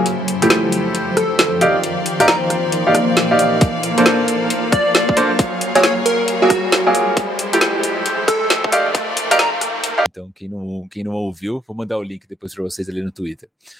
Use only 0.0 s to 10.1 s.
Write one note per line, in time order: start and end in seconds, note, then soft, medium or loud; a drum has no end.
0.00 riser medium
0.06 2.44 F3 medium
0.06 1.60 E4 medium
0.06 3.58 G4 medium
0.06 1.60 A4 medium
0.06 1.60 C5 medium
0.06 closed hi-hat medium
0.23 2.44 C5 medium
0.28 open hi-hat loud
0.42 1.59 F3 medium
0.42 1.59 A3 medium
0.42 1.59 E4 medium
0.42 1.59 G4 medium
0.42 closed hi-hat medium
0.50 snare loud
0.50 closed hi-hat medium
0.66 2.44 G5 medium
0.72 open hi-hat loud
0.95 closed hi-hat medium
1.17 1.67 A4 loud
1.17 cross-stick medium
1.17 open hi-hat loud
1.39 snare loud
1.39 closed hi-hat medium
1.61 3.61 D#4 medium
1.61 1.74 D#4 medium
1.61 1.74 G4 medium
1.61 3.59 A#4 medium
1.61 1.74 D5 medium
1.61 5.35 D5 medium
1.61 1.74 F5 loud
1.61 7.13 F5 medium
1.61 open hi-hat loud
1.74 6.01 A#3 medium
1.84 closed hi-hat medium
2.06 open hi-hat medium
2.20 2.27 D#4 medium
2.20 2.27 G4 medium
2.20 2.27 D5 medium
2.20 2.27 F5 medium
2.20 2.25 A#5 medium
2.20 cross-stick medium
2.20 closed hi-hat medium
2.28 2.37 A#5 medium
2.28 snare loud
2.28 closed hi-hat medium
2.50 6.12 F5 medium
2.50 cross-stick soft
2.50 open hi-hat loud
2.72 closed hi-hat medium
2.87 2.94 D#4 medium
2.87 2.94 G4 medium
2.87 2.94 D5 medium
2.87 2.94 F5 medium
2.95 cross-stick medium
2.95 open hi-hat loud
3.17 snare loud
3.17 closed hi-hat medium
3.31 3.60 D#4 medium
3.31 3.60 G4 medium
3.31 3.60 D5 medium
3.31 3.60 F5 medium
3.39 open hi-hat loud
3.61 5.37 A#3 medium
3.61 5.37 A4 medium
3.61 5.37 C5 medium
3.61 kick loud
3.61 closed hi-hat medium
3.83 open hi-hat medium
3.98 5.15 A#3 medium
3.98 5.15 D4 medium
3.98 5.15 A4 medium
3.98 5.15 C5 medium
3.98 closed hi-hat medium
4.06 snare loud
4.06 closed hi-hat medium
4.28 open hi-hat loud
4.44 6.11 C6 medium
4.50 closed hi-hat medium
4.72 5.36 D5 loud
4.72 kick loud
4.72 cross-stick medium
4.72 open hi-hat loud
4.95 snare loud
4.95 closed hi-hat medium
5.09 kick loud
5.17 5.30 A#3 medium
5.17 5.30 D4 medium
5.17 5.30 A4 medium
5.17 5.30 C5 loud
5.17 open hi-hat loud
5.39 7.17 F#3 medium
5.39 7.15 G#4 medium
5.39 7.15 A#4 medium
5.39 7.15 C#5 medium
5.39 kick loud
5.39 closed hi-hat medium
5.61 open hi-hat loud
5.75 5.83 F#3 medium
5.75 5.83 A#3 medium
5.75 5.83 F4 medium
5.75 5.83 G#4 medium
5.75 5.81 C#5 medium
5.75 closed hi-hat medium
5.83 5.93 C#5 medium
5.83 snare loud
5.83 closed hi-hat medium
5.88 7.17 C#5 medium
6.06 6.25 A#4 medium
6.06 open hi-hat loud
6.28 closed hi-hat medium
6.42 6.49 F#3 medium
6.42 6.49 A#3 medium
6.42 6.49 F4 medium
6.42 6.87 F#4 medium
6.42 6.49 G#4 medium
6.50 kick loud
6.50 cross-stick medium
6.50 open hi-hat loud
6.72 snare loud
6.72 closed hi-hat medium
6.87 7.16 F#3 medium
6.87 7.16 A#3 medium
6.87 7.16 F4 medium
6.87 7.16 G#4 medium
6.95 open hi-hat loud
7.16 9.55 F3 medium
7.16 8.71 E4 medium
7.16 10.06 G4 medium
7.16 8.71 A4 medium
7.16 8.71 C5 medium
7.16 kick loud
7.16 closed hi-hat medium
7.39 open hi-hat loud
7.53 8.70 F3 medium
7.53 8.70 A3 medium
7.53 8.71 E4 medium
7.53 8.70 G4 medium
7.53 9.55 C5 loud
7.53 closed hi-hat medium
7.61 snare loud
7.61 closed hi-hat medium
7.83 open hi-hat loud
7.88 9.55 G5 medium
8.06 closed hi-hat medium
8.28 8.78 A4 loud
8.28 kick loud
8.28 cross-stick medium
8.28 open hi-hat loud
8.50 snare loud
8.50 closed hi-hat medium
8.64 kick loud
8.72 8.85 D#4 medium
8.72 10.06 D#4 medium
8.72 10.06 F4 medium
8.72 8.85 G4 medium
8.72 10.06 A#4 medium
8.72 8.85 D5 medium
8.72 10.06 D5 medium
8.72 8.85 F5 loud
8.72 open hi-hat loud
8.95 kick loud
8.95 closed hi-hat medium
9.17 open hi-hat loud
9.31 9.38 D#4 medium
9.31 9.38 G4 medium
9.31 9.38 D5 medium
9.31 9.38 F5 loud
9.31 9.36 A#5 medium
9.31 cross-stick medium
9.31 closed hi-hat medium
9.39 9.48 A#5 medium
9.39 snare loud
9.39 closed hi-hat medium
9.61 cross-stick soft
9.61 open hi-hat loud
9.84 closed hi-hat medium
9.98 10.04 D#4 medium
9.98 10.04 G4 medium
9.98 10.04 D5 medium
9.98 10.04 F5 medium